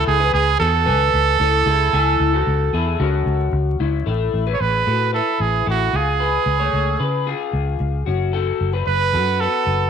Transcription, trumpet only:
0.07 0.32 G#4 loud
0.34 0.58 G#4 loud
0.59 3.49 A4 loud
4.53 4.62 C#5 medium
4.61 5.14 B4 loud
5.14 5.43 A4 medium
5.41 5.67 G#4 medium
5.70 5.97 F#4 medium
5.96 7.55 G#4 medium
8.87 9.42 B4 loud
9.40 9.89 A4 medium

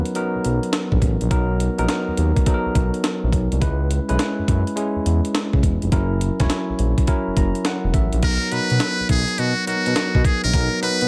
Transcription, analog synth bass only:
0.35 0.39 B1 soft
0.45 0.60 B1 medium
0.92 1.00 A#1 medium
1.02 1.17 A1 medium
1.22 1.29 A#1 medium
1.31 1.69 B1 loud
1.79 1.87 A#1 medium
2.08 2.12 D#2 soft
2.18 2.33 D#2 medium
2.66 2.70 B1 soft
2.76 2.90 B1 medium
3.23 3.31 A#1 loud
3.33 3.48 B1 medium
3.52 3.60 C2 medium
3.62 4.00 C#2 medium
4.10 4.18 B1 medium
4.39 4.43 F#2 soft
4.49 4.63 F#2 loud
4.96 5.00 E2 soft
5.06 5.21 E2 medium
5.54 5.61 C#2 medium
5.63 5.78 E1 medium
5.83 5.90 F1 medium
5.92 6.30 F#1 loud
6.40 6.48 E1 medium
6.70 6.73 A#1 soft
6.79 6.94 A#1 medium
7.27 7.31 F#1 soft
7.37 7.52 F#1 medium
7.84 7.92 E1 medium
7.94 8.09 A1 medium
8.13 8.21 A#1 loud
8.23 8.38 B1 medium
8.52 8.59 B2 soft
8.71 8.79 B2 medium
9.00 9.04 B1 soft
9.10 9.25 B1 medium
9.38 9.53 B2 loud
9.67 9.75 B2 soft
9.86 9.94 B2 medium
10.15 10.23 B2 medium
10.44 10.52 A#1 medium
10.54 10.69 B1 loud
10.82 10.90 B2 soft
11.01 11.08 B2 loud

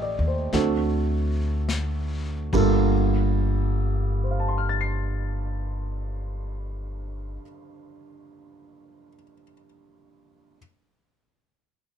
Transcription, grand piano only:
0.00 0.52 A3 medium
0.00 0.52 C4 soft
0.00 0.54 D#4 medium
0.00 0.54 G4 medium
0.00 0.53 A4 medium
0.00 0.34 D5 soft
0.00 0.20 D#5 soft
0.00 0.54 G5 soft
0.28 0.65 C5 soft
0.53 2.53 A3 soft
0.53 2.53 C4 soft
0.53 2.53 D4 soft
0.53 2.53 F#4 soft
0.53 2.54 A4 medium
2.53 7.40 G2 medium
2.53 7.41 G3 soft
2.53 7.42 A#3 medium
2.53 7.43 F4 medium
2.53 7.44 A4 medium
4.24 9.07 C5 soft
4.31 9.14 F5 soft
4.40 9.23 A5 soft
4.48 9.31 C6 soft
4.58 9.41 F6 soft
4.69 9.52 A6 soft
4.81 9.64 C7 soft

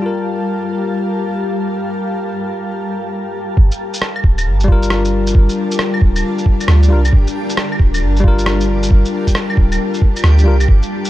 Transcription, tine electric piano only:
0.00 3.54 G3 medium
0.00 3.56 F4 medium
0.06 3.58 A#4 medium
4.64 6.87 G3 loud
4.68 6.89 F4 medium
4.68 6.91 A#4 loud
6.88 6.98 G3 medium
6.88 6.99 F4 medium
6.93 7.00 A#4 medium
8.20 10.42 G3 loud
8.24 10.44 F4 medium
8.24 10.46 A#4 loud
10.44 10.54 G3 medium
10.44 10.55 F4 medium
10.44 10.56 A#4 medium

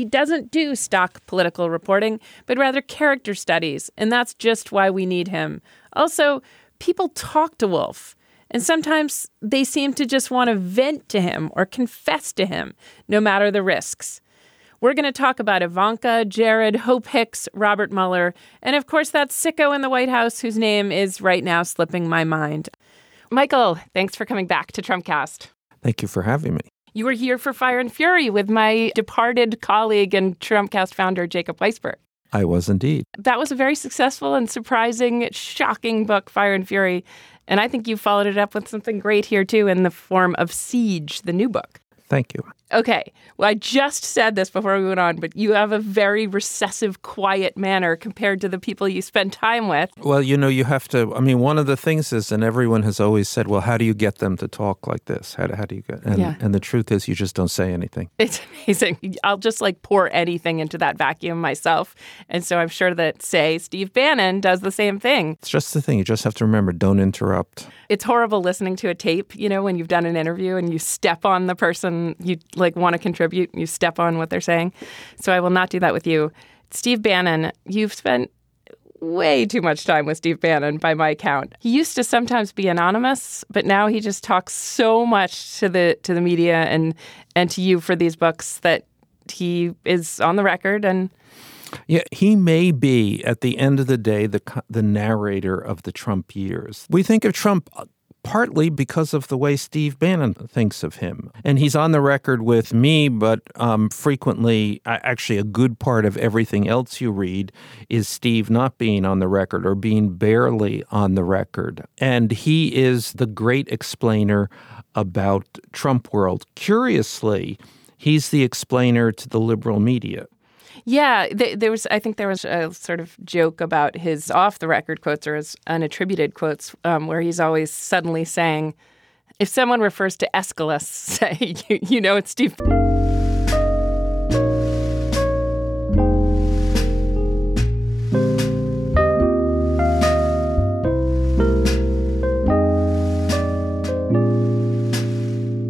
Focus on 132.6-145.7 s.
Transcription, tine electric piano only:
132.66 135.91 A#3 soft
132.66 135.94 C#4 soft
132.66 134.29 D#4 soft
132.66 135.94 G#4 soft
132.71 134.28 A#4 soft
132.71 133.46 F5 medium
133.52 134.28 D#5 medium
134.30 135.93 D#4 soft
134.30 135.94 F#4 soft
134.30 135.95 A#4 soft
134.34 135.10 C#5 medium
135.16 135.91 C#5 medium
135.89 137.54 G#3 soft
135.89 137.56 A#3 soft
135.96 137.58 D#4 soft
135.96 137.15 G#4 soft
135.96 137.55 C5 medium
135.96 137.59 G5 soft
136.75 137.39 A#4 soft
137.16 137.73 G#4 soft
138.12 139.20 D3 soft
138.12 139.20 G#3 soft
138.12 139.18 C4 soft
138.12 138.98 G4 medium
138.12 138.97 C5 medium
138.97 139.21 G4 medium
138.97 139.79 D#5 medium
139.17 140.81 A#3 soft
139.17 140.82 C4 soft
139.17 140.83 F4 soft
139.22 140.84 G4 medium
139.79 140.04 F5 medium
140.03 140.86 D#5 medium
140.85 141.37 E4 soft
140.85 141.41 C5 medium
141.37 142.42 G#3 soft
141.37 142.46 A#3 soft
141.37 142.46 E4 soft
141.37 142.46 G4 soft
141.37 142.17 A#4 medium
142.23 142.48 C5 medium
142.43 144.08 G#3 soft
142.43 144.09 C4 soft
142.43 144.10 D#4 soft
142.48 144.08 G#4 medium
142.48 143.26 D#5 medium
142.48 144.11 G5 soft
143.32 143.82 D5 medium
143.89 144.11 C5 medium
144.09 145.70 A#2 soft
144.09 145.70 G#3 soft
144.09 145.70 C4 soft
144.09 145.70 D4 soft
144.09 145.70 F4 soft
144.14 145.70 G#4 soft
144.14 145.46 D5 medium

